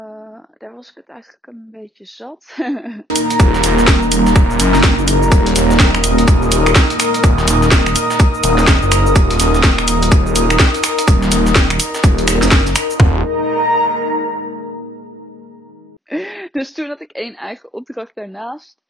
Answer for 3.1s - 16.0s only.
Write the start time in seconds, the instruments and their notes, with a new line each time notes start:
Already playing: ambient pad A#3 D#4 A#4, analog synth pad D#4 A#4 A#5
3.16 open hi-hat, cabasa, shaker
3.30 closed hi-hat, cabasa
3.40 detuned saw bass D#1, kick, cabasa, shaker
3.54 snare, cabasa
3.64 detuned saw bass D#1, snare, open hi-hat, cabasa, shaker
3.78 snare, cabasa
3.87 kick, snare, cabasa, shaker
4.02 cabasa
4.12 detuned saw bass D#1, open hi-hat, cabasa, shaker
4.26 snare, cabasa
4.36 kick, cabasa
4.50 cabasa
4.60 detuned saw bass F#1, open hi-hat, cabasa, shaker
4.74 snare, cabasa
4.83 kick, snare, cabasa, shaker
4.98 detuned saw bass F#1, cabasa
5.08 open hi-hat, cabasa, shaker
5.23 cabasa
5.32 detuned saw bass D#1, ambient pad G#4, kick, cabasa, shaker
5.46 closed hi-hat, cabasa
5.56 detuned saw bass D#1, snare, open hi-hat, cabasa, shaker
5.70 snare, cabasa
5.76 analog synth pad D#6, kick, snare, cabasa, shaker
5.95 finger snap, cabasa
6.04 detuned saw bass D#1, open hi-hat, cabasa, shaker
6.18 closed hi-hat, cabasa
6.28 detuned saw bass D#1, kick, cabasa, shaker
6.42 cabasa
6.52 open hi-hat, cabasa, shaker
6.66 finger snap, cabasa
6.75 kick, snare, cabasa, shaker
6.90 closed hi-hat, cabasa
7.00 finger snap, open hi-hat, cabasa, shaker
7.14 closed hi-hat, cabasa
7.24 detuned saw bass D#1, kick, cabasa, shaker
7.38 snare, cabasa
7.48 detuned saw bass D#1, snare, open hi-hat, cabasa, shaker
7.62 snare, cabasa
7.71 kick, snare, cabasa, shaker
7.86 finger snap, cabasa
7.96 open hi-hat, cabasa, shaker
8.10 snare, cabasa
8.20 kick, cabasa, shaker
8.34 cabasa
8.44 detuned saw bass D#1, open hi-hat, cabasa, shaker
8.58 snare, cabasa
8.67 kick, snare, cabasa, shaker
8.82 detuned saw bass F#1, cabasa
8.92 finger snap, open hi-hat, cabasa, shaker
9.06 cabasa
9.16 detuned saw bass D#1, kick, cabasa, shaker
9.30 closed hi-hat, cabasa
9.40 detuned saw bass D#1, snare, open hi-hat, cabasa, shaker
9.54 snare, cabasa
9.63 kick, snare, cabasa, shaker
9.78 finger snap, cabasa
9.88 detuned saw bass D#1, open hi-hat, cabasa, shaker
10.02 closed hi-hat, cabasa
10.12 detuned saw bass D#1, kick, cabasa, shaker
10.26 cabasa
10.36 open hi-hat, cabasa, shaker
10.50 finger snap, cabasa
10.59 kick, snare, cabasa, shaker
10.74 closed hi-hat, cabasa
10.84 finger snap, open hi-hat, cabasa, shaker
10.98 closed hi-hat, cabasa
11.08 detuned saw bass D#1, kick, cabasa, shaker
11.22 snare, cabasa
11.32 detuned saw bass D#1, snare, open hi-hat, cabasa, shaker
11.46 snare, cabasa
11.55 kick, snare, cabasa, shaker
11.70 finger snap, open hi-hat, cabasa
11.80 open hi-hat, cabasa, shaker
11.94 snare, cabasa
12.04 detuned saw bass D#1, kick, cabasa, shaker
12.18 closed hi-hat, cabasa
12.28 finger snap, snare, open hi-hat, cabasa, shaker
12.42 detuned saw bass F#1, snare, cabasa, shaker
12.51 kick, snare, closed hi-hat, cabasa
12.66 snare, cabasa, shaker
12.76 finger snap, open hi-hat, cabasa, shaker
12.90 cabasa
13.00 detuned saw bass D#1, analog synth pad D#4, kick, floor tom
13.08 analog synth pad A#4
13.16 analog synth pad A#5